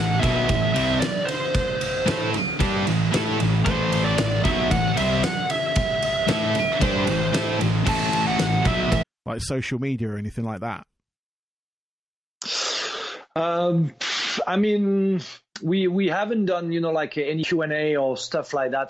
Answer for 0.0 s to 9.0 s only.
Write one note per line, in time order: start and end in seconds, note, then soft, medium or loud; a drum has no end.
0.00 0.22 A1 medium
0.00 0.17 A2 medium
0.00 0.17 E3 medium
0.00 0.19 F#5 loud
0.19 0.47 B2 loud
0.19 0.47 F#3 loud
0.19 0.48 B3 loud
0.19 0.99 E5 medium
0.19 kick loud
0.24 0.48 B1 loud
0.24 ride medium
0.48 0.74 A1 medium
0.48 0.70 A2 medium
0.48 0.70 E3 medium
0.48 kick loud
0.48 ride loud
0.74 1.00 C2 loud
0.74 1.00 C3 loud
0.74 1.00 G3 medium
0.74 1.01 C4 loud
0.74 ride medium
1.00 1.28 D5 loud
1.00 snare loud
1.00 ride loud
1.25 2.28 C5 medium
1.25 ride medium
1.54 kick loud
1.54 ride loud
1.81 ride medium
2.06 2.33 A2 loud
2.06 2.32 A3 medium
2.06 2.33 E4 medium
2.06 2.33 A4 loud
2.06 snare loud
2.06 ride loud
2.33 muted distorted electric guitar stroke medium
2.33 muted picked electric bass stroke soft
2.33 ride medium
2.59 2.85 G2 loud
2.59 2.85 G3 loud
2.59 2.86 D4 loud
2.59 2.86 G4 loud
2.59 kick loud
2.59 ride loud
2.85 3.12 A1 medium
2.85 3.07 A2 medium
2.85 3.07 E3 medium
2.85 ride medium
3.11 3.38 A2 medium
3.11 3.37 A3 medium
3.11 3.38 E4 loud
3.11 3.38 A4 loud
3.11 snare loud
3.11 ride loud
3.37 3.65 A1 medium
3.37 3.60 A2 medium
3.37 3.59 E3 medium
3.37 ride medium
3.64 4.15 A1 medium
3.64 4.16 A2 loud
3.64 4.16 E3 loud
3.64 4.17 A3 loud
3.64 4.06 C5 medium
3.64 kick loud
3.64 ride loud
3.92 ride medium
4.04 4.43 D5 loud
4.17 4.43 A1 medium
4.17 4.38 A2 medium
4.17 4.38 E3 medium
4.17 snare loud
4.17 ride loud
4.44 4.69 B1 loud
4.44 4.68 B2 loud
4.44 4.68 F#3 loud
4.44 4.70 B3 loud
4.44 4.69 E5 loud
4.44 kick loud
4.44 ride medium
4.68 4.96 A1 medium
4.68 4.91 A2 medium
4.68 4.91 E3 medium
4.68 4.95 F#5 loud
4.68 kick loud
4.68 ride loud
4.96 5.22 C2 loud
4.96 5.22 C3 medium
4.96 5.23 G3 medium
4.96 5.22 C4 loud
4.96 5.24 E5 loud
4.96 ride medium
5.23 5.50 F#5 loud
5.23 snare loud
5.23 ride loud
5.50 6.29 E5 loud
5.50 ride medium
5.76 kick loud
5.76 ride loud
6.02 ride medium
6.27 6.54 A2 medium
6.27 6.53 A3 medium
6.27 6.54 E4 loud
6.27 6.54 A4 loud
6.27 6.78 E5 medium
6.27 snare loud
6.27 ride loud
6.53 muted distorted electric guitar stroke medium
6.53 muted picked electric bass stroke soft
6.53 ride medium
6.79 7.06 G2 medium
6.79 7.06 G3 medium
6.79 7.06 D4 loud
6.79 7.06 G4 loud
6.79 7.57 C5 medium
6.79 kick loud
6.79 ride loud
7.05 7.31 A1 medium
7.05 7.27 A2 medium
7.05 7.28 E3 medium
7.05 ride medium
7.32 7.59 A2 medium
7.32 7.58 A3 medium
7.32 7.58 E4 loud
7.32 7.59 A4 loud
7.32 snare loud
7.32 ride loud
7.58 7.85 A1 medium
7.58 7.80 A2 medium
7.58 7.80 E3 medium
7.58 ride medium
7.84 8.35 A1 medium
7.84 8.36 A2 medium
7.84 8.36 E3 loud
7.84 8.37 A3 loud
7.84 kick loud
7.84 crash loud
7.88 8.27 A5 loud
8.13 ride medium
8.27 8.67 F#5 medium
8.37 8.64 A1 medium
8.37 8.59 A2 medium
8.37 8.59 E3 medium
8.37 snare loud
8.37 ride medium
8.63 8.90 B1 loud
8.63 8.88 B2 loud
8.63 8.88 F#3 loud
8.63 8.90 B3 loud
8.63 9.04 E5 medium
8.63 kick loud
8.63 ride medium
8.88 9.04 A1 medium
8.88 9.04 A2 medium
8.88 9.04 E3 medium
8.88 kick loud
8.88 ride loud